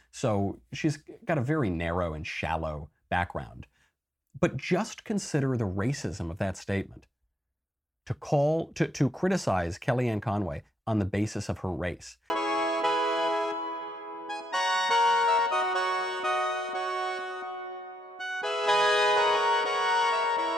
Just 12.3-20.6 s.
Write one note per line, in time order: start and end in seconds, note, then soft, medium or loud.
12.35 12.82 E4 medium
12.35 12.81 G#4 medium
12.35 12.79 C#5 medium
12.83 13.51 E4 medium
12.83 13.51 G#4 medium
12.83 13.28 B4 medium
14.29 14.40 G#5 medium
14.53 14.89 C#5 medium
14.53 14.88 F#5 medium
14.53 14.89 A#5 medium
14.90 15.46 A#4 medium
14.90 15.46 C#5 medium
14.90 15.23 F#5 medium
15.28 15.38 E5 medium
15.51 15.73 F#4 medium
15.51 15.61 D#5 medium
15.75 16.22 F#4 medium
15.75 16.19 C#5 medium
16.24 16.72 F#4 medium
16.24 16.68 D#5 medium
16.74 17.41 F#4 medium
16.74 17.18 C#5 medium
18.20 18.41 F#5 medium
18.43 19.35 G#4 medium
18.43 18.65 B4 medium
18.43 18.68 E5 medium
18.67 19.35 B4 medium
18.67 19.35 D#5 medium
18.67 19.12 G#5 loud
19.16 19.64 A#4 medium
19.16 19.63 C#5 medium
19.16 19.60 F#5 medium
19.65 20.36 A#4 medium
19.65 20.36 C#5 medium
19.65 20.09 F#5 medium
20.13 20.23 E5 medium
20.37 20.57 E4 soft
20.37 20.57 A#4 soft
20.37 20.57 C#5 medium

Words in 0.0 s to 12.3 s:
So she's got a very narrow and shallow background. But just consider the racism of that statement. To call, to, to criticize Kellyanne Conway on the basis of her race.